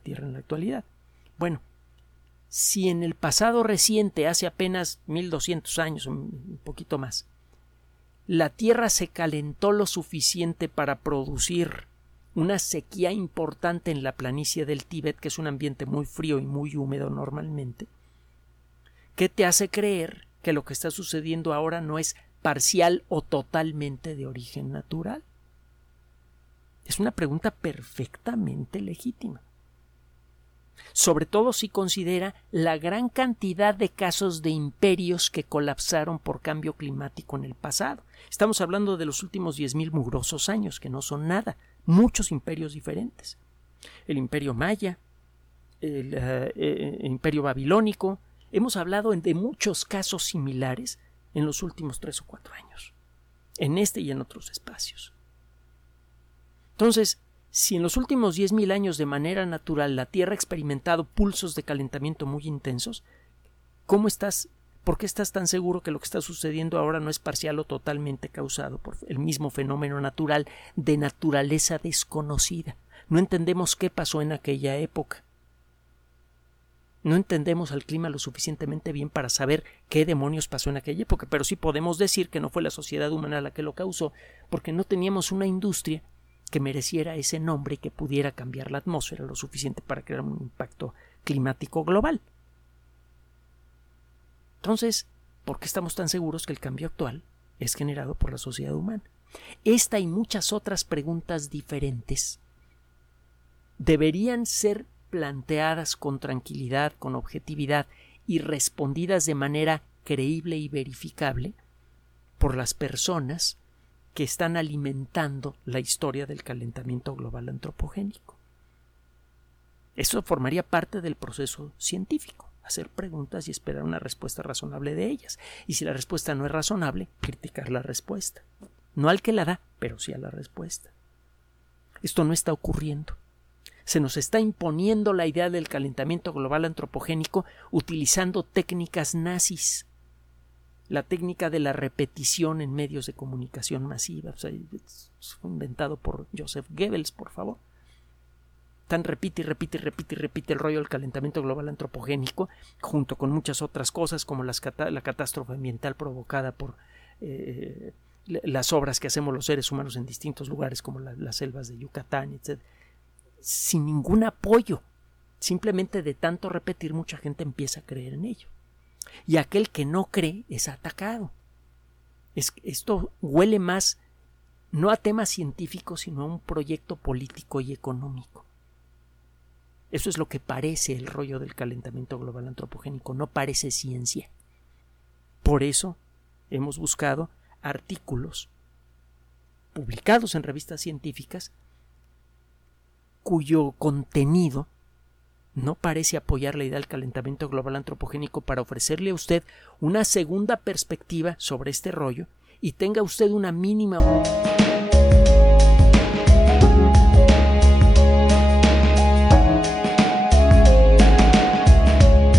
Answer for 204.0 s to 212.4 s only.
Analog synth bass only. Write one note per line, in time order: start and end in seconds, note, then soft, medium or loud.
204.93 205.28 C#2 loud
205.27 205.76 G#1 loud
205.79 205.92 G#1 loud
206.27 207.59 C#2 medium
207.62 207.92 C#2 loud
207.96 209.28 C#2 medium
210.32 210.67 C#2 medium
210.66 211.15 G#1 loud
211.19 211.31 G#1 medium
211.67 212.39 C#2 medium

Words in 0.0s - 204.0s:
Tierra en la actualidad. Bueno, si en el pasado reciente, hace apenas 1200 años, un poquito más, la Tierra se calentó lo suficiente para producir una sequía importante en la planicie del Tíbet, que es un ambiente muy frío y muy húmedo normalmente, ¿qué te hace creer que lo que está sucediendo ahora no es parcial o totalmente de origen natural? Es una pregunta perfectamente legítima sobre todo si considera la gran cantidad de casos de imperios que colapsaron por cambio climático en el pasado. Estamos hablando de los últimos diez mil mugrosos años, que no son nada, muchos imperios diferentes. El imperio maya, el, eh, eh, imperio babilónico, hemos hablado de muchos casos similares en los últimos tres o cuatro años, en este y en otros espacios. Entonces, si en los últimos 10.000 años de manera natural la Tierra ha experimentado pulsos de calentamiento muy intensos, ¿cómo estás? ¿Por qué estás tan seguro que lo que está sucediendo ahora no es parcial o totalmente causado por el mismo fenómeno natural de naturaleza desconocida? No entendemos qué pasó en aquella época. No entendemos al clima lo suficientemente bien para saber qué demonios pasó en aquella época, pero sí podemos decir que no fue la sociedad humana la que lo causó, porque no teníamos una industria que mereciera ese nombre y que pudiera cambiar la atmósfera lo suficiente para crear un impacto climático global. Entonces, ¿por qué estamos tan seguros que el cambio actual es generado por la sociedad humana? Esta y muchas otras preguntas diferentes deberían ser planteadas con tranquilidad, con objetividad y respondidas de manera creíble y verificable por las personas que están alimentando la historia del calentamiento global antropogénico. Eso formaría parte del proceso científico, hacer preguntas y esperar una respuesta razonable de ellas. Y si la respuesta no es razonable, criticar la respuesta. No al que la da, pero sí a la respuesta. Esto no está ocurriendo. Se nos está imponiendo la idea del calentamiento global antropogénico utilizando técnicas nazis la técnica de la repetición en medios de comunicación masiva. fue inventado por Joseph Goebbels, por favor. Tan repite y repite y repite y repite el rollo del calentamiento global antropogénico, junto con muchas otras cosas como la catástrofe ambiental provocada por eh, las obras que hacemos los seres humanos en distintos lugares, como las selvas de Yucatán, etc. Sin ningún apoyo. Simplemente de tanto repetir, mucha gente empieza a creer en ello y aquel que no cree es atacado. esto huele más no a temas científicos, sino a un proyecto político y económico. Eso es lo que parece el rollo del calentamiento global antropogénico, no parece ciencia. Por eso hemos buscado artículos publicados en revistas científicas cuyo contenido no parece apoyar la idea del calentamiento global antropogénico para ofrecerle a usted una segunda perspectiva sobre este rollo y tenga usted una mínima